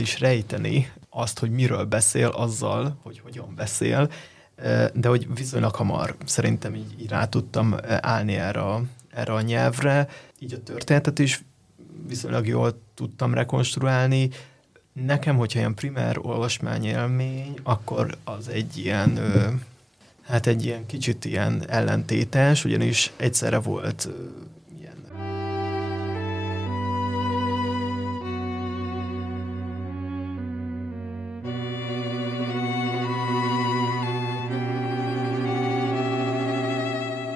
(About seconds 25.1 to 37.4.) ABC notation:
X:1
M:6/8
L:1/8
Q:3/8=39
K:Bm
V:1 name="Violin"
g2 a b3 | f3 z3 | d2 f b2 a | g2 f e3 |]
V:2 name="Violin"
G2 A B3 | F3 z3 | F6 | G6 |]
V:3 name="Viola"
E3 B,3 | B,3 C B, ^A, | B,6 | C6 |]
V:4 name="Cello" clef=bass
G,,6 | F,,6 | B,,6- | B,,6 |]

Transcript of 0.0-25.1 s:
is rejteni azt, hogy miről beszél azzal, hogy hogyan beszél, de hogy viszonylag hamar szerintem így, így rá tudtam állni erre erre a nyelvre, így a történetet is viszonylag jól tudtam rekonstruálni. Nekem, hogyha ilyen primer olvasmányélmény, akkor az egy ilyen hát egy ilyen kicsit ilyen ellentétes, ugyanis egyszerre volt ilyen